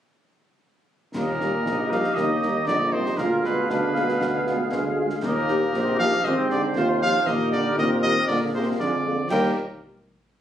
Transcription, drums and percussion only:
1.14 concert bass drum, snare, crash
1.41 snare
1.66 concert bass drum, snare
1.92 snare
2.04 snare
2.17 concert bass drum, snare
2.43 snare
2.68 concert bass drum, snare
3.06 snare
3.18 concert bass drum, snare
3.44 snare
3.70 concert bass drum, snare
3.96 snare
4.09 snare
4.21 concert bass drum, snare
4.47 snare
4.72 concert bass drum, snare
5.10 snare
5.22 concert bass drum, snare, crash
5.48 snare
5.74 concert bass drum, snare
6.00 snare
6.12 snare
6.25 concert bass drum, snare
6.50 snare
6.76 concert bass drum, snare
7.14 snare
7.27 concert bass drum, snare
7.52 snare
7.78 concert bass drum, snare
8.04 snare
8.16 snare
8.29 concert bass drum, snare
8.80 concert bass drum, snare
9.30 concert bass drum, snare, crash

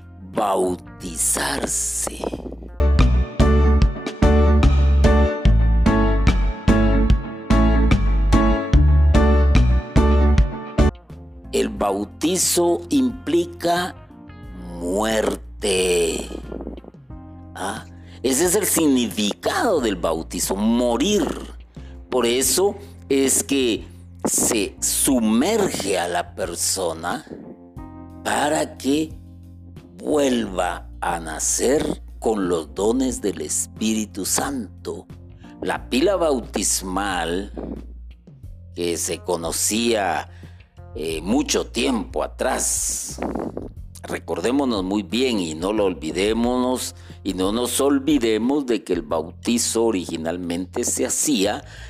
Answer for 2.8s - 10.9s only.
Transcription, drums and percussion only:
2.99 kick, cross-stick
3.40 kick, closed hi-hat
3.82 kick
4.06 cross-stick
4.23 kick, closed hi-hat
4.63 kick, cross-stick
5.04 kick, closed hi-hat
5.45 kick
5.86 kick, closed hi-hat
6.27 kick, cross-stick
6.68 kick, closed hi-hat
7.10 kick
7.51 kick, closed hi-hat
7.91 kick, cross-stick
8.33 kick, closed hi-hat
8.73 kick
9.15 kick, closed hi-hat
9.55 kick, cross-stick
9.96 kick, closed hi-hat
10.38 kick
10.79 kick, closed hi-hat

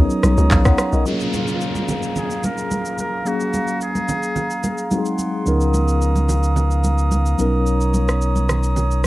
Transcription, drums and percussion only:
0.10 shaker
0.23 cross-stick, high conga, shaker
0.38 shaker
0.51 kick, clap, high conga, shaker
0.65 kick, cross-stick, shaker
0.78 cross-stick, high conga, shaker
0.93 shaker
1.06 shaker
1.20 shaker
1.33 high conga, shaker
1.48 shaker
1.61 shaker
1.75 high conga, shaker
1.88 low conga, shaker
2.03 shaker
2.16 low conga, shaker
2.30 shaker
2.43 high conga, shaker
2.58 shaker
2.71 high conga, shaker
2.85 shaker
2.98 high conga, shaker
3.26 shaker
3.40 shaker
3.53 high conga, shaker
3.68 shaker
3.81 shaker
3.95 high conga, shaker
4.09 low conga, shaker
4.23 shaker
4.36 low conga, shaker
4.50 shaker
4.63 high conga, shaker
4.78 shaker
4.91 high conga, shaker
5.06 shaker
5.19 high conga, shaker
5.46 shaker
5.61 shaker
5.74 high conga, shaker
5.88 shaker
6.02 shaker
6.16 high conga, shaker
6.29 low conga, shaker
6.43 shaker
6.56 low conga, shaker
6.71 shaker
6.84 high conga, shaker
6.98 shaker
7.12 high conga, shaker
7.26 shaker
7.39 high conga, shaker
7.66 shaker
7.81 shaker
7.94 high conga, shaker
8.08 cross-stick, shaker
8.22 shaker
8.36 high conga, shaker
8.49 cross-stick, low conga, shaker
8.63 shaker
8.76 low conga, shaker
8.91 shaker

